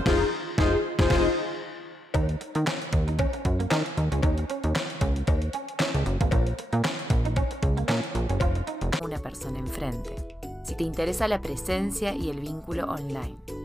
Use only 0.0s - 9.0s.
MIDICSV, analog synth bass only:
0, 0, Header, 1, 2, 480
1, 0, Start_track
1, 0, Tempo, 521739
1, 55, Time_signature, 4, 2, 24, 8
1, 8277, End_track
2, 0, Start_track
2, 0, Title_t, "Analog synth bass"
2, 0, Program_c, 0, 38
2, 55, Note_on_c, 0, 29, 107
2, 223, Note_off_c, 0, 29, 0
2, 534, Note_on_c, 0, 29, 104
2, 703, Note_off_c, 0, 29, 0
2, 908, Note_on_c, 0, 29, 103
2, 998, Note_off_c, 0, 29, 0
2, 1014, Note_on_c, 0, 29, 98
2, 1182, Note_off_c, 0, 29, 0
2, 1973, Note_on_c, 0, 39, 98
2, 2171, Note_off_c, 0, 39, 0
2, 2351, Note_on_c, 0, 51, 90
2, 2437, Note_off_c, 0, 51, 0
2, 2693, Note_on_c, 0, 39, 92
2, 3002, Note_off_c, 0, 39, 0
2, 3176, Note_on_c, 0, 42, 86
2, 3373, Note_off_c, 0, 42, 0
2, 3415, Note_on_c, 0, 51, 91
2, 3525, Note_off_c, 0, 51, 0
2, 3655, Note_on_c, 0, 39, 91
2, 3766, Note_off_c, 0, 39, 0
2, 3788, Note_on_c, 0, 37, 80
2, 3876, Note_off_c, 0, 37, 0
2, 3893, Note_on_c, 0, 39, 100
2, 4092, Note_off_c, 0, 39, 0
2, 4269, Note_on_c, 0, 39, 94
2, 4356, Note_off_c, 0, 39, 0
2, 4613, Note_on_c, 0, 37, 89
2, 4811, Note_off_c, 0, 37, 0
2, 4856, Note_on_c, 0, 39, 87
2, 5053, Note_off_c, 0, 39, 0
2, 5469, Note_on_c, 0, 37, 90
2, 5556, Note_off_c, 0, 37, 0
2, 5574, Note_on_c, 0, 30, 89
2, 5685, Note_off_c, 0, 30, 0
2, 5711, Note_on_c, 0, 32, 81
2, 5797, Note_off_c, 0, 32, 0
2, 5814, Note_on_c, 0, 34, 103
2, 6012, Note_off_c, 0, 34, 0
2, 6189, Note_on_c, 0, 46, 94
2, 6276, Note_off_c, 0, 46, 0
2, 6534, Note_on_c, 0, 34, 96
2, 6843, Note_off_c, 0, 34, 0
2, 7016, Note_on_c, 0, 37, 87
2, 7213, Note_off_c, 0, 37, 0
2, 7255, Note_on_c, 0, 46, 104
2, 7366, Note_off_c, 0, 46, 0
2, 7497, Note_on_c, 0, 34, 88
2, 7607, Note_off_c, 0, 34, 0
2, 7631, Note_on_c, 0, 30, 82
2, 7717, Note_off_c, 0, 30, 0
2, 7736, Note_on_c, 0, 29, 99
2, 7933, Note_off_c, 0, 29, 0
2, 8111, Note_on_c, 0, 29, 100
2, 8197, Note_off_c, 0, 29, 0
2, 8277, End_track
0, 0, End_of_file